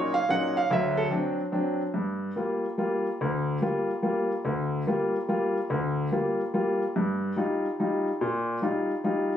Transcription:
Already playing: A#2 F#3 C#4 D#4 C#5
0.14 F5
0.29 A#2 F#3 C#4 D#4 F#5
0.57 F5
0.71 D2 F#3 E5
0.97 A4
1.11 F#3 C4 D4
1.52 F#3 C4 D4
1.94 G2
2.36 G3 A#3 F4
2.78 G3 A#3 F4
3.21 D2
3.62 G3 A#3 F4
4.02 G3 A#3 F4
4.45 D2
4.87 G3 A#3 F4
5.28 G3 A#3 F4
5.70 D2
6.12 G3 A#3 F4
6.54 G3 A#3 F4
6.96 G2
7.36 G3 D#4 F4
7.80 G3 D#4 F4
8.21 A#2
8.62 G3 D#4 F4
9.04 G3 D#4 F4

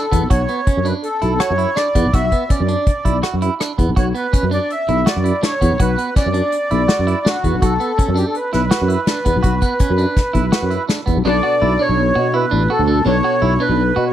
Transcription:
Already playing: A4
0.12 E2 B3, kick, closed hi-hat
0.22 B1
0.30 B1 F#4 C#5, kick, closed hi-hat
0.48 B3, closed hi-hat
0.67 C#4, kick, closed hi-hat
0.77 F#2
0.85 D4 B4, closed hi-hat
1.03 A4, closed hi-hat
1.22 B1 E4, closed hi-hat
1.39 F#4 C#5, cross-stick, closed hi-hat
1.50 F#2
1.58 E4, closed hi-hat
1.76 D4 D5, cross-stick, closed hi-hat
1.95 E2 B3, kick, closed hi-hat
2.05 B1
2.13 B1 F#4 E5, kick, closed hi-hat
2.32 B3, kick, closed hi-hat
2.49 C#4 D5, kick, closed hi-hat
2.60 F#2
2.68 D4, closed hi-hat
2.86 kick, closed hi-hat
3.05 B1 E4, kick, closed hi-hat
3.23 F#4, cross-stick, closed hi-hat
3.33 F#2
3.42 E4, closed hi-hat
3.60 D4, cross-stick, closed hi-hat
3.78 E2 B3, kick, closed hi-hat
3.89 B1
3.96 B1 F#4 C#5, kick, closed hi-hat
4.15 B3 B4, closed hi-hat
4.33 C#4, kick, closed hi-hat
4.43 F#2
4.51 D4 D5, closed hi-hat
4.70 E5, closed hi-hat
4.88 B1 E4, closed hi-hat
5.06 F#4 D5, snare, closed hi-hat
5.16 F#2
5.24 E4, closed hi-hat
5.43 D4 C#5, snare, closed hi-hat
5.61 E2 B3, kick, closed hi-hat
5.72 B1
5.80 B1 F#4 B4, kick, closed hi-hat
5.98 B3, closed hi-hat
6.16 C#4 D5, kick, snare, closed hi-hat
6.26 F#2
6.34 D4, closed hi-hat
6.52 closed hi-hat
6.71 B1 E4, closed hi-hat
6.88 F#4, snare, closed hi-hat
6.99 F#2
7.07 E4, closed hi-hat
7.25 D4 F#4, snare, closed hi-hat
7.44 E2 B3, kick, closed hi-hat
7.54 B1
7.62 B1 F#4 A4, kick, closed hi-hat
7.80 B3, closed hi-hat
7.98 C#4, kick, closed hi-hat
8.08 F#2
8.15 D4 G4, closed hi-hat
8.26 A4
8.35 B4, closed hi-hat
8.53 B1 E4 B4, snare, closed hi-hat
8.71 F#4, snare, closed hi-hat
8.81 F#2
8.88 E4, closed hi-hat
9.07 D4, snare, closed hi-hat
9.25 E2 B3, kick, closed hi-hat
9.36 B1
9.43 B1 F#4, kick, closed hi-hat
9.61 B3, kick, closed hi-hat
9.79 C#4, kick, closed hi-hat
9.90 F#2
9.98 D4, closed hi-hat
10.17 kick, snare, closed hi-hat
10.33 B1 E4, kick, closed hi-hat
10.52 F#4, snare, closed hi-hat
10.62 F#2
10.70 E4, closed hi-hat
10.89 D4, snare, closed hi-hat
11.06 E2 B3, kick, closed hi-hat
11.16 B1
11.25 B1 B2 B3 D4 A4 D5
11.43 F#4
11.62 B1 E4
11.79 D4 C#5
11.89 B1
12.15 B2 F#4
12.34 E4 B4
12.51 A1 D4
12.70 F#4 A4
12.79 D2
12.88 D4
13.05 B1 B2 B3 D4 A4 C#5
13.24 F#4
13.42 B1 E4
13.60 D4 B4
13.69 B1
13.96 B2 F#4
14.07 C#5

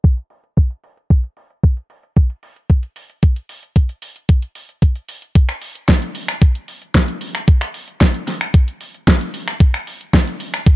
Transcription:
0.04 kick, closed hi-hat
0.17 closed hi-hat
0.30 open hi-hat
0.44 closed hi-hat
0.57 kick, closed hi-hat
0.70 closed hi-hat
0.84 open hi-hat
0.97 closed hi-hat
1.10 kick, closed hi-hat
1.24 closed hi-hat
1.37 open hi-hat
1.50 closed hi-hat
1.63 kick, closed hi-hat
1.77 closed hi-hat
1.90 open hi-hat
2.03 closed hi-hat
2.16 kick, closed hi-hat
2.30 closed hi-hat
2.43 open hi-hat
2.56 closed hi-hat
2.70 kick, closed hi-hat
2.83 closed hi-hat
2.96 open hi-hat
3.10 closed hi-hat
3.23 kick, closed hi-hat
3.36 closed hi-hat
3.49 open hi-hat
3.63 closed hi-hat
3.76 kick, closed hi-hat
3.89 closed hi-hat
4.02 open hi-hat
4.16 closed hi-hat
4.29 kick, closed hi-hat
4.42 closed hi-hat
4.55 open hi-hat
4.69 closed hi-hat
4.82 kick, closed hi-hat
4.96 closed hi-hat
5.09 open hi-hat
5.22 closed hi-hat
5.35 kick, closed hi-hat
5.49 finger snap, closed hi-hat
5.62 open hi-hat
5.75 closed hi-hat
5.88 kick, snare, closed hi-hat
6.02 closed hi-hat
6.15 open hi-hat
6.28 finger snap, closed hi-hat
6.42 kick, closed hi-hat
6.55 closed hi-hat
6.68 open hi-hat
6.82 closed hi-hat
6.95 kick, snare, closed hi-hat
7.08 closed hi-hat
7.21 open hi-hat
7.35 finger snap, closed hi-hat
7.48 kick, closed hi-hat
7.61 finger snap, closed hi-hat
7.74 open hi-hat
7.88 closed hi-hat
8.01 kick, snare, closed hi-hat
8.14 closed hi-hat
8.27 snare, open hi-hat
8.41 finger snap, closed hi-hat
8.54 kick, closed hi-hat
8.68 closed hi-hat
8.81 open hi-hat
8.94 closed hi-hat
9.07 kick, snare, closed hi-hat
9.21 closed hi-hat
9.34 open hi-hat
9.48 finger snap, closed hi-hat
9.60 kick, closed hi-hat
9.74 finger snap, closed hi-hat
9.87 open hi-hat
10.01 closed hi-hat
10.13 kick, snare, closed hi-hat
10.27 closed hi-hat
10.40 open hi-hat
10.54 finger snap, closed hi-hat
10.66 kick, closed hi-hat

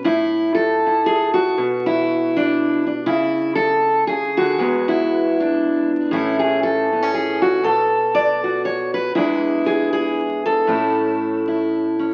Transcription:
0.04 A2 E4
0.55 A4
0.87 E4
1.06 G#4
1.34 F#4
1.58 B2
1.86 E4
2.37 D4
2.87 D4
3.06 C#3 E4
3.55 A4
4.07 C#3 G#4
4.37 D3 F#4
4.58 E2 G#3 B3
4.88 E4
5.40 D4
6.11 A2 E3 A3 C#4 E4
6.39 G#4
6.63 A4
6.93 B3
7.02 C#4
7.14 G#4
7.42 F#4
7.64 B2 A4
8.15 D5
8.44 F#4
8.65 C#5
8.94 B4
9.15 E2 G#3 D4 E4
9.66 G#4
9.93 G#4
10.46 A4
10.67 A2 A3 C#4 E4
11.48 E4
11.99 C#4

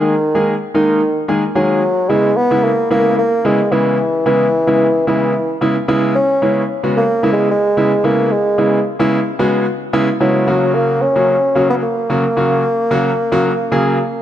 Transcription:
Already playing: D#3 G#3 A#3 G#4
0.35 D#3 G#3 A#3 G#4
0.74 D#3 G#3 A#3 D#4
1.28 D#3 G#3 A#3 G#4
1.55 D#3 F#3 G#3 A#3 G#4
2.09 C#3 G#3 B3 E4
2.37 B3
2.51 C#3 G#3 B3 E4
2.64 A#3
2.90 C#3 G#3 A#3 B3 E4
3.18 A#3
3.45 C#3 G#3 B3 E4
3.71 C#3 E3 G#3 B3 E4
4.26 C#3 E3 G#3 B3 E4
4.67 C#3 G#3 B3 E4
5.07 C#3 E3 G#3 B3 E4
5.61 C#3 G#3 B3 E4
5.88 C#3 G#3 B3 E4
6.15 C#4
6.42 C#3 G#3 B3 E4
6.83 C#3 G#3 B3 F#4
6.97 A#3
7.23 C#3 G#3 B3 E4
7.33 G#3
7.51 G#3
7.77 C#3 G#3 B3 E4
8.04 C#3 G#3 A#3 B3 E4
8.31 G#3
8.58 C#3 G#3 B3 E4
8.99 C#3 G#3 B3 E4
9.39 C#3 G#3 B3 F#4
9.93 C#3 G#3 B3 E4
10.20 C#3 F#3 G#3 B3 E4
10.47 C#3 F#3 A#3 F#4
10.75 A#3
11.02 C#4
11.16 C#3 F#3 A#3 F#4
11.55 C#3 F#3 A#3 F#4
11.70 B3
11.83 A#3
12.10 C#3 F#3 A#3 F#4
12.37 C#3 F#3 A#3 F#4
12.91 C#3 F#3 A#3 F#4
13.32 C#3 F#3 A#3 F#4
13.72 C#3 F#3 A#3 G#4

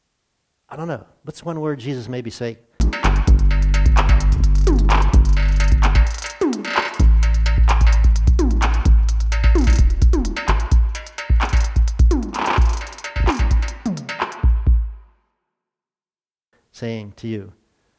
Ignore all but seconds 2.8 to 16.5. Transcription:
2.81 closed hi-hat
2.93 closed hi-hat, struck metal
3.04 G1, clap, closed hi-hat
3.16 closed hi-hat
3.27 G1, kick, closed hi-hat
3.39 closed hi-hat
3.51 struck metal
3.62 closed hi-hat
3.74 closed hi-hat, struck metal
3.86 kick, closed hi-hat
3.97 clap, closed hi-hat
4.09 kick, closed hi-hat, struck metal
4.20 closed hi-hat
4.32 kick, closed hi-hat, shaker
4.36 kick
4.40 kick, closed hi-hat
4.55 closed hi-hat
4.58 closed hi-hat
4.61 closed hi-hat
4.64 closed hi-hat
4.67 closed hi-hat, high tom
4.70 closed hi-hat
4.73 closed hi-hat
4.76 closed hi-hat
4.79 closed hi-hat
4.90 clap, closed hi-hat
4.93 clap
4.96 clap
4.99 clap, closed hi-hat
5.13 G1, kick, closed hi-hat
5.25 closed hi-hat
5.29 closed hi-hat
5.33 closed hi-hat, struck metal
5.40 struck metal
5.42 struck metal
5.45 closed hi-hat, struck metal
5.48 struck metal
5.51 closed hi-hat, struck metal
5.54 closed hi-hat, struck metal
5.57 closed hi-hat, struck metal
5.60 closed hi-hat, struck metal
5.68 kick, closed hi-hat
5.72 closed hi-hat
5.83 clap, closed hi-hat
5.95 kick, closed hi-hat, struck metal
6.06 closed hi-hat
6.10 closed hi-hat
6.14 closed hi-hat
6.18 closed hi-hat
6.22 closed hi-hat, struck metal
6.26 closed hi-hat
6.30 closed hi-hat
6.41 closed hi-hat, high tom, shaker
6.53 closed hi-hat
6.65 closed hi-hat, struck metal
6.68 struck metal
6.70 struck metal
6.73 clap, struck metal
6.76 struck metal
6.79 struck metal
6.82 struck metal
6.85 struck metal, shaker
6.94 closed hi-hat, shaker
6.99 A1, kick, closed hi-hat, shaker
7.23 closed hi-hat, struck metal
7.34 closed hi-hat
7.46 closed hi-hat, struck metal
7.58 kick
7.69 clap, closed hi-hat
7.81 kick, closed hi-hat
7.87 struck metal
7.93 closed hi-hat
8.04 kick, closed hi-hat
8.16 closed hi-hat
8.27 kick, closed hi-hat
8.39 closed hi-hat, high tom
8.51 closed hi-hat
8.62 clap, closed hi-hat
8.74 closed hi-hat
8.86 A1, kick, closed hi-hat
9.09 closed hi-hat
9.20 closed hi-hat
9.32 closed hi-hat, struck metal
9.44 kick, struck metal
9.55 closed hi-hat, high tom
9.58 closed hi-hat
9.61 closed hi-hat
9.64 kick, closed hi-hat
9.67 closed hi-hat, struck metal
9.70 closed hi-hat
9.73 closed hi-hat
9.76 E1, kick, closed hi-hat
9.79 closed hi-hat
9.90 closed hi-hat
10.02 kick, closed hi-hat
10.13 closed hi-hat, high tom
10.25 closed hi-hat
10.37 closed hi-hat, struck metal
10.48 A1, clap, closed hi-hat
10.60 closed hi-hat
10.72 kick, closed hi-hat
10.95 closed hi-hat, struck metal
11.06 closed hi-hat
11.18 closed hi-hat, struck metal
11.30 kick
11.41 clap, closed hi-hat
11.45 closed hi-hat
11.49 kick, closed hi-hat
11.53 closed hi-hat, struck metal
11.57 closed hi-hat
11.61 closed hi-hat
11.65 closed hi-hat
11.76 kick, closed hi-hat
11.88 closed hi-hat
11.99 kick, closed hi-hat
12.11 closed hi-hat, high tom
12.23 closed hi-hat
12.34 clap, closed hi-hat
12.37 clap
12.40 clap
12.43 clap
12.46 clap, closed hi-hat
12.49 clap
12.52 clap
12.55 kick, clap, closed hi-hat
12.61 closed hi-hat
12.65 closed hi-hat
12.69 closed hi-hat
12.73 closed hi-hat
12.77 closed hi-hat
12.81 closed hi-hat, struck metal
12.87 closed hi-hat
12.92 closed hi-hat
12.98 closed hi-hat
13.04 closed hi-hat, struck metal
13.16 kick, struck metal
13.20 kick
13.24 kick, clap, closed hi-hat, high tom
13.30 closed hi-hat
13.32 closed hi-hat
13.34 closed hi-hat
13.37 kick, closed hi-hat
13.39 closed hi-hat, struck metal
13.51 kick, closed hi-hat
13.62 closed hi-hat, struck metal
13.68 closed hi-hat
13.86 closed hi-hat, high tom
13.97 closed hi-hat
14.09 closed hi-hat, struck metal
14.20 clap
14.32 closed hi-hat
14.44 kick
14.67 kick

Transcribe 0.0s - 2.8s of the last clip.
I don't know. What's one word Jesus may be say,